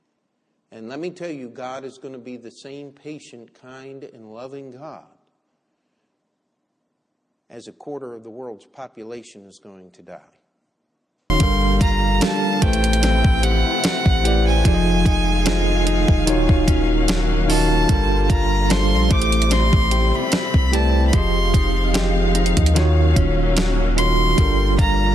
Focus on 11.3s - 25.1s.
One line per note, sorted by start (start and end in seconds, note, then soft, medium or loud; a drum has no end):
11.30 11.43 D#3 loud
11.30 11.49 D#3 medium
11.30 11.40 F#3 medium
11.30 12.59 A#3 medium
11.30 11.49 C#4 medium
11.30 11.42 D#4 medium
11.30 11.43 F#4 medium
11.30 11.42 C#5 medium
11.30 11.42 F5 loud
11.30 12.58 F5 medium
11.30 11.77 C6 loud
11.39 11.79 G1 loud
11.39 12.61 D3 medium
11.39 14.61 F3 medium
11.39 12.08 G3 medium
11.39 12.61 G3 medium
11.39 12.62 G3 medium
11.39 12.09 D4 medium
11.39 12.09 A4 medium
11.39 12.09 A#4 medium
11.39 12.10 F5 medium
11.39 kick loud
11.39 closed hi-hat medium
11.81 12.20 G1 loud
11.81 12.71 F4 medium
11.81 12.23 A#5 loud
11.81 kick loud
11.81 closed hi-hat medium
12.20 12.61 G3 medium
12.20 12.62 D4 medium
12.20 12.71 A4 medium
12.20 12.62 A4 medium
12.20 12.63 A#4 medium
12.20 12.63 F5 medium
12.20 12.64 A5 loud
12.20 snare loud
12.20 closed hi-hat medium
12.61 13.22 A1 loud
12.61 14.63 C3 medium
12.61 13.96 A3 medium
12.61 16.23 A3 medium
12.61 14.73 A3 medium
12.61 14.63 C4 medium
12.61 13.97 E4 medium
12.61 14.63 E4 medium
12.61 13.97 G4 medium
12.61 13.98 B4 medium
12.61 13.98 C5 medium
12.61 13.45 G5 loud
12.61 kick loud
12.61 closed hi-hat medium
12.73 closed hi-hat medium
12.84 closed hi-hat medium
12.93 closed hi-hat medium
13.03 13.83 C4 medium
13.03 snare medium
13.03 closed hi-hat medium
13.25 13.64 A1 loud
13.25 kick medium
13.43 14.24 G4 medium
13.43 14.46 F#5 loud
13.43 closed hi-hat medium
13.84 14.74 C4 medium
13.84 snare loud
13.84 closed hi-hat medium
14.06 14.63 A1 loud
14.06 kick loud
14.24 14.58 A3 medium
14.24 14.59 E4 medium
14.24 14.74 G4 medium
14.24 14.59 G4 medium
14.24 14.59 B4 medium
14.24 14.60 D5 medium
14.24 closed hi-hat medium
14.47 16.86 G#5 medium
14.64 15.04 F1 loud
14.64 17.86 D#3 medium
14.64 15.33 F3 medium
14.64 16.27 F3 medium
14.64 16.26 G#3 medium
14.64 16.25 C4 medium
14.64 15.33 D#4 medium
14.64 15.33 F4 medium
14.64 15.34 G#4 medium
14.64 14.73 D5 medium
14.64 17.86 F5 medium
14.64 kick loud
14.64 closed hi-hat medium
14.74 15.38 D#5 medium
15.06 16.05 F1 loud
15.06 15.86 D#4 medium
15.06 kick medium
15.06 closed hi-hat medium
15.45 16.27 F3 medium
15.45 16.26 D#4 medium
15.45 16.26 F4 medium
15.45 16.28 G#4 medium
15.45 16.28 D#5 loud
15.45 snare loud
15.45 closed hi-hat medium
15.86 16.36 D#4 medium
15.86 closed hi-hat medium
16.08 16.47 D#1 loud
16.08 kick medium
16.26 17.28 D#3 medium
16.26 17.98 D#3 medium
16.26 17.87 F#3 medium
16.26 19.08 A#3 medium
16.26 17.87 C#4 medium
16.26 17.29 D#4 medium
16.26 17.29 F4 medium
16.26 17.30 F#4 medium
16.26 17.30 C#5 loud
16.26 closed hi-hat medium
16.49 17.85 D#1 loud
16.49 kick medium
16.68 17.47 C#4 medium
16.68 kick medium
16.68 closed hi-hat medium
17.08 17.89 F#3 medium
17.08 snare loud
17.08 closed hi-hat medium
17.48 17.82 D#3 medium
17.48 17.98 C#4 medium
17.48 17.83 D#4 medium
17.48 17.83 F4 medium
17.48 17.83 F#4 medium
17.48 17.84 D#5 medium
17.48 18.24 A5 medium
17.48 open hi-hat medium
17.88 18.28 G1 loud
17.88 19.10 D3 medium
17.88 21.10 F3 medium
17.88 18.57 G3 medium
17.88 19.10 G3 medium
17.88 21.10 G3 medium
17.88 18.57 D4 medium
17.88 19.10 F4 medium
17.88 18.57 F4 medium
17.88 18.58 A4 medium
17.88 18.59 A#4 medium
17.88 kick loud
17.88 closed hi-hat medium
18.24 18.32 A5 medium
18.30 18.94 G1 loud
18.30 19.20 F4 medium
18.30 18.72 A#5 loud
18.30 kick medium
18.30 closed hi-hat medium
18.69 19.10 G3 medium
18.69 19.11 D4 medium
18.69 19.11 F4 medium
18.69 19.19 A4 medium
18.69 19.11 A4 medium
18.69 19.12 C5 medium
18.69 19.13 C6 loud
18.69 snare loud
18.69 closed hi-hat medium
18.93 19.10 A#1 loud
19.09 19.71 A1 loud
19.09 21.11 C3 medium
19.09 20.45 A3 medium
19.09 21.22 A3 medium
19.09 21.11 C4 medium
19.09 20.45 E4 medium
19.09 21.11 E4 medium
19.09 20.46 G4 medium
19.09 20.46 A4 medium
19.09 20.47 C5 medium
19.09 19.54 D6 loud
19.09 kick loud
19.09 closed hi-hat medium
19.22 closed hi-hat medium
19.32 closed hi-hat medium
19.42 closed hi-hat medium
19.51 20.32 C4 medium
19.51 20.16 C6 loud
19.51 snare medium
19.51 closed hi-hat medium
19.73 20.12 A1 loud
19.73 kick medium
19.91 20.72 G4 medium
19.91 closed hi-hat medium
20.15 20.76 B5 loud
20.32 21.22 C4 medium
20.32 snare loud
20.32 closed hi-hat medium
20.54 21.11 C2 loud
20.54 kick loud
20.72 21.06 A3 medium
20.72 21.07 E4 medium
20.72 21.22 G4 medium
20.72 21.07 G4 medium
20.72 21.08 B4 medium
20.72 21.08 D5 medium
20.72 21.07 A5 medium
20.72 closed hi-hat medium
21.07 21.16 B5 medium
21.12 21.52 F1 loud
21.12 24.35 D#3 medium
21.12 21.81 F3 medium
21.12 22.74 F3 medium
21.12 22.75 F3 medium
21.12 22.74 G#3 medium
21.12 22.74 C4 medium
21.12 21.81 F4 medium
21.12 21.82 G4 medium
21.12 21.82 G#4 medium
21.12 21.83 D#5 medium
21.12 24.34 F5 medium
21.12 21.95 C6 medium
21.12 kick loud
21.12 closed hi-hat medium
21.53 22.53 F1 loud
21.53 22.34 D#4 medium
21.53 kick loud
21.53 closed hi-hat medium
21.93 22.75 F3 medium
21.93 22.74 F4 medium
21.93 22.84 G4 medium
21.93 22.76 G4 medium
21.93 22.76 G#4 medium
21.93 22.77 D#5 medium
21.93 snare loud
21.93 closed hi-hat medium
22.35 22.84 D#4 medium
22.35 closed hi-hat medium
22.46 closed hi-hat medium
22.57 23.14 D#2 loud
22.57 kick medium
22.57 closed hi-hat medium
22.66 closed hi-hat medium
22.74 23.77 D#3 loud
22.74 24.46 D#3 medium
22.74 24.36 F#3 medium
22.74 24.36 A#3 medium
22.74 24.36 C#4 medium
22.74 23.77 D#4 medium
22.74 23.78 F4 medium
22.74 23.78 F#4 medium
22.74 23.78 C#5 loud
22.74 snare medium
22.74 closed hi-hat medium
23.16 24.34 D#1 loud
23.16 23.96 C#4 medium
23.16 kick medium
23.16 closed hi-hat medium
23.57 24.37 F#3 medium
23.57 snare loud
23.57 closed hi-hat medium
23.96 24.31 D#3 medium
23.96 24.46 C#4 medium
23.96 24.31 D#4 medium
23.96 24.32 F4 medium
23.96 24.32 F#4 medium
23.96 24.33 C#5 medium
23.96 24.75 C6 loud
23.96 closed hi-hat medium
24.36 24.77 G1 loud
24.36 25.14 F3 medium
24.36 25.05 G3 medium
24.36 25.14 G3 medium
24.36 25.14 A#3 medium
24.36 25.06 D4 medium
24.36 25.14 D4 medium
24.36 25.06 F4 medium
24.36 25.07 A4 medium
24.36 25.07 A#4 medium
24.36 kick loud
24.36 closed hi-hat medium
24.79 25.14 G1 loud
24.79 25.14 F4 medium
24.79 25.14 A#5 loud
24.79 kick medium
24.79 closed hi-hat medium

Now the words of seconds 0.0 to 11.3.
And let me tell you, God is going to be the same patient, kind, and loving God as a quarter of the world's population is going to die.